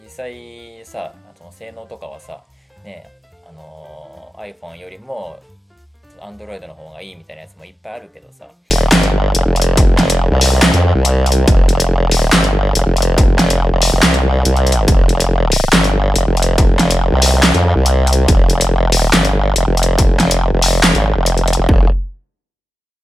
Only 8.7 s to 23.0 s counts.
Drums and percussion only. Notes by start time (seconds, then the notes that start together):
8.71 open hi-hat
8.92 snare, clap, closed hi-hat
9.03 closed hi-hat
9.35 closed hi-hat
9.56 closed hi-hat
9.62 closed hi-hat
9.77 kick, closed hi-hat
9.99 snare, closed hi-hat
10.10 closed hi-hat
10.41 open hi-hat
10.63 snare, clap, closed hi-hat
10.74 closed hi-hat
11.05 closed hi-hat
11.26 closed hi-hat
11.32 closed hi-hat
11.48 kick, closed hi-hat
11.69 closed hi-hat
11.80 closed hi-hat
12.11 open hi-hat
12.33 snare, clap, closed hi-hat
12.44 closed hi-hat
12.75 closed hi-hat
12.97 closed hi-hat
13.02 closed hi-hat
13.18 kick, closed hi-hat
13.39 snare, closed hi-hat
13.50 closed hi-hat
13.82 open hi-hat
14.03 snare, clap, closed hi-hat
14.14 closed hi-hat
14.45 closed hi-hat
14.57 closed hi-hat
14.67 closed hi-hat
14.72 closed hi-hat
14.88 kick, closed hi-hat
15.09 closed hi-hat
15.20 closed hi-hat
15.52 open hi-hat
15.73 snare, clap, closed hi-hat
15.84 closed hi-hat
16.16 closed hi-hat
16.37 closed hi-hat
16.42 closed hi-hat
16.58 kick, closed hi-hat
16.79 snare, closed hi-hat
16.91 closed hi-hat
17.22 open hi-hat
17.43 snare, clap, closed hi-hat
17.54 closed hi-hat
17.86 closed hi-hat
18.07 closed hi-hat
18.13 closed hi-hat
18.28 kick, closed hi-hat
18.50 closed hi-hat
18.61 closed hi-hat
18.92 open hi-hat
19.13 snare, clap, closed hi-hat
19.25 closed hi-hat
19.56 closed hi-hat
19.77 closed hi-hat
19.83 closed hi-hat
19.98 kick, closed hi-hat
20.20 snare, closed hi-hat
20.31 closed hi-hat
20.62 open hi-hat
20.84 snare, clap, closed hi-hat
20.95 closed hi-hat
21.26 closed hi-hat
21.37 closed hi-hat
21.48 closed hi-hat
21.53 closed hi-hat
21.69 kick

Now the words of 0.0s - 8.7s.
実際さその性能とかはさね あのー、iPhone よりも Android の方がいいみたいなやつもいっぱいあるけどさ。